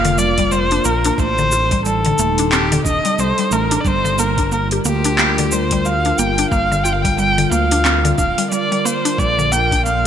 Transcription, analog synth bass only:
Already playing: F1
0.85 A#1
1.18 A1
2.18 D#1
2.85 D#1
3.18 C2
3.51 A1
3.85 G1
4.85 D2
6.18 G1
6.51 G1
7.51 D2
8.18 D1
9.18 A#1

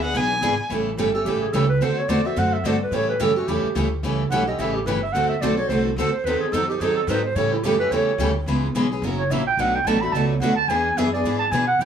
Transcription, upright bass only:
Already playing: D2
0.14 B1
0.42 G#1
0.58 muted upright bass stroke
0.69 A1
0.97 G1
1.25 A1
1.53 C#2
1.81 D2
2.08 E2
2.36 F#2
2.64 G2
2.91 A2
3.20 F#2
3.47 E2
3.63 muted upright bass stroke
3.75 D2
4.03 C#2
4.30 B1
4.58 A1
4.86 G1
5.13 D2
5.42 B1
5.69 C2
5.96 D2
6.12 muted upright bass stroke
6.24 D#2
6.41 muted upright bass stroke
6.52 F2
6.80 F#2
6.96 muted upright bass stroke
7.07 G#2
7.35 A2
7.63 F#2
7.91 E2
8.18 D2
8.46 C#2
8.75 B1
9.02 F#1
9.30 A#1
9.57 B1
9.84 A1
10.12 C#2
10.40 D2
10.68 E2
10.97 F#2
11.24 G#2
11.52 B2
11.79 A2

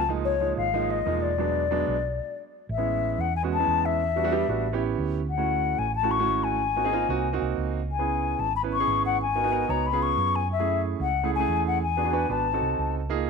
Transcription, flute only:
0.25 C#5
0.57 F5
0.91 D#5
1.22 D5
2.72 E5
3.21 F#5
3.36 G#5
3.54 A5
3.86 E5
5.30 F#5
5.79 G#5
5.96 A5
6.11 C#6
6.44 G#5
7.92 G#5
8.40 A5
8.56 B5
8.73 C#6
9.06 F#5
9.22 G#5
9.70 A#5
9.87 B5
10.02 C#6
10.36 G#5
10.52 E5
11.02 F#5
11.35 G#5
11.68 F#5
11.83 G#5
12.32 A5

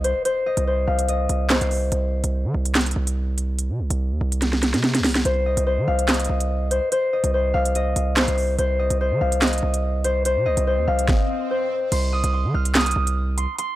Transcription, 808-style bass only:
Already playing: C2
0.57 C2
0.88 C2
1.29 C2
1.61 C2
1.92 C2
2.24 C2
2.45 D#3
2.54 C2
2.96 C2
3.70 C3
3.79 C2
3.90 C2
4.11 D#2
4.21 C2
4.74 C3
5.00 C2
5.25 C2
5.57 C2
5.78 D#3
5.88 C2
6.29 C2
7.24 C2
7.54 C2
7.96 C2
8.28 C2
8.59 C2
8.90 C2
9.11 D#3
9.21 C2
9.63 C2
10.36 C3
10.46 C2
10.57 C2
10.78 D#2
10.88 C2
11.92 C2
12.24 C2
12.45 D#3
12.54 C2
12.96 C2

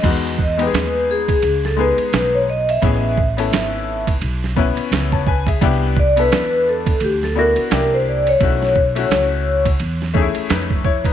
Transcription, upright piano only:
0.02 G#3 B3 D#4 F#4
0.57 G#3 B3 D#4 G4
0.67 G#4
1.77 G#3 B3 D#4 G#4
2.82 B3 C#4 E4 G#4
3.37 B3 C#4 E4 A4
4.56 B3 C#4 E4 B4
5.13 C#5 A5
5.27 B4 G#5
5.48 G#4 E5
5.61 B3 D4 E4 G4
6.16 B3 D4 E4 A4
7.35 B3 D4 E4 F#4
7.70 A#3 D4 E4 G4
8.40 A3 C#4 E4 F#4
8.95 A3 C#4 E4 F#4
10.14 A3 C#4 D#4 G#4
10.22 E4
10.50 D#4 B4
10.85 E4 C#5
11.05 D#4 B4

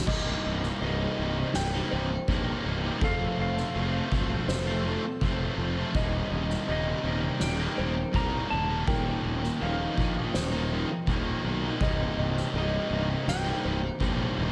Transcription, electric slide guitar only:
0.82 D#5
1.56 G5
3.04 F5
3.42 F5
6.72 D#5
7.43 G5
8.16 A#5
8.50 A5
8.88 G5
9.62 F5
12.58 D#5
13.29 G5

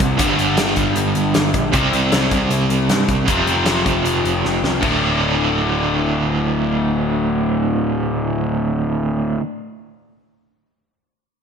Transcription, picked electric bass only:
0.00 C2
0.19 G1
0.38 G1
0.58 G1
0.77 G1
0.97 G1
1.16 G1
1.36 G1
1.55 A#1
1.74 C2
1.93 C2
2.12 C2
2.32 C2
2.50 C2
2.70 C2
2.89 G2
3.09 C2
3.28 F1
3.47 F1
3.68 F1
3.86 F1
4.05 F1
4.25 F1
4.45 F1
4.63 C2
4.83 D1

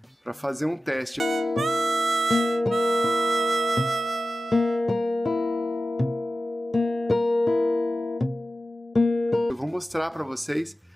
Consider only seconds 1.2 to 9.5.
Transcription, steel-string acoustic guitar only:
Already playing: A#3 E4 A#4
1.56 C3
2.30 A#3
2.66 G3 A#4
3.04 E4
3.77 C3
4.52 A#3
4.88 G3 A#4
5.25 E4
5.99 C3
6.74 A#3
7.10 G3 A#4
7.47 E4
8.21 C3
8.95 A#3
9.32 G3 A#4

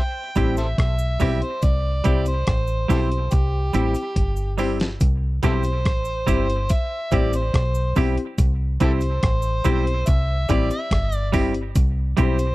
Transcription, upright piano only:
0.36 C4 E4 G4
1.20 C4 E4 G4
2.05 C4 E4 G4
2.89 C4 E4 G4
3.74 C4 E4 G4
4.58 C4 E4 G4
5.43 C4 E4 G4
6.27 C4 E4 G4
7.12 C4 E4 G4
7.96 C4 E4 G4
8.80 C4 E4 G4
9.64 C4 E4 G4
10.49 C4 E4 G4
11.33 C4 E4 G4
12.17 C4 E4 G4

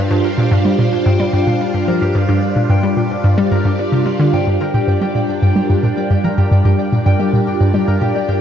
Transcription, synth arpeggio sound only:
0.11 G2
0.38 A#2
0.51 G2
0.65 G3
0.79 A#2
1.06 G2
1.20 G3
1.33 G2
1.47 A#2
1.74 G2
1.88 F3
2.01 G2
2.15 G2
2.29 G2
2.56 A#2
2.70 G2
2.83 G3
2.97 A#2
3.24 G2
3.38 G3
3.51 G2
3.65 G2
3.92 C3
4.06 G3
4.19 D3
4.33 G2
4.47 G2
4.74 A#2
4.88 G2
5.01 G3
5.15 A#2
5.42 G2
5.56 G3
5.69 G2
5.83 A#2
6.10 G2
6.24 F3
6.38 G2
6.51 G2
6.65 G2
6.92 A#2
7.06 G2
7.20 G3
7.33 A#2
7.60 G2
7.74 G3
7.88 G2
8.01 A#2
8.29 G2

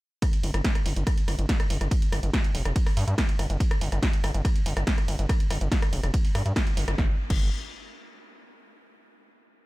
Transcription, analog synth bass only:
0.43 G1
0.54 G1
0.86 G1
0.96 G1
1.28 G1
1.39 G1
1.70 G1
1.81 G1
2.12 G1
2.23 G1
2.55 F1
2.65 F1
2.97 G2
3.07 G2
3.39 G1
3.50 G1
3.81 G1
3.92 G1
4.24 G1
4.34 G1
4.66 G1
4.77 G1
5.08 G1
5.19 G1
5.51 G1
5.61 G1
5.93 F1
6.03 F1
6.35 G2
6.46 G2
6.77 G1
6.88 G1
6.98 G1
7.30 G1

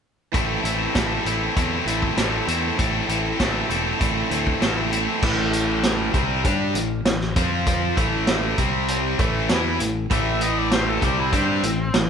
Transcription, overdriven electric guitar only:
0.32 A2 E3 A3 C4 E4 A4
0.63 A2 E3 A3 C4 E4 A4
0.94 A2 E3 A3 C4 E4 A4
1.24 A2 E3 A3 C4 E4 A4
1.55 A2 E3 A3 C4 E4 A4
1.86 A2 E3 A3 C4 E4 A4
2.16 A2 E3 A3 C4 E4 A4
2.46 A2 E3 A3 C4 E4 A4
2.77 A2 E3 A3 C4 E4 A4
3.07 A2 E3 A3 C4 E4 A4
3.39 A2 E3 A3 C4 E4 A4
3.68 A2 E3 A3 C4 E4 A4
3.99 A2 E3 A3 C4 E4 A4
4.30 A2 E3 A3 C4 E4 A4
4.60 A2 E3 A3 C4 E4 A4
4.91 A2 E3 A3 C4 E4 A4
5.22 A2 E3 A3
6.13 C3 G3 C4
6.44 G3 D4 G4
6.75 A2 E3
7.06 A2 E3
7.37 F3 C4 F4
7.97 A2 E3 A3
8.58 C3 G3 C4
9.19 A2 E3 A3
9.50 E3 B3 E4
9.80 A2 E3
10.10 A2 E3 A3
11.02 C3 G3 C4
11.33 G3 D4 G4
11.64 A2 E3
11.94 A2 E3

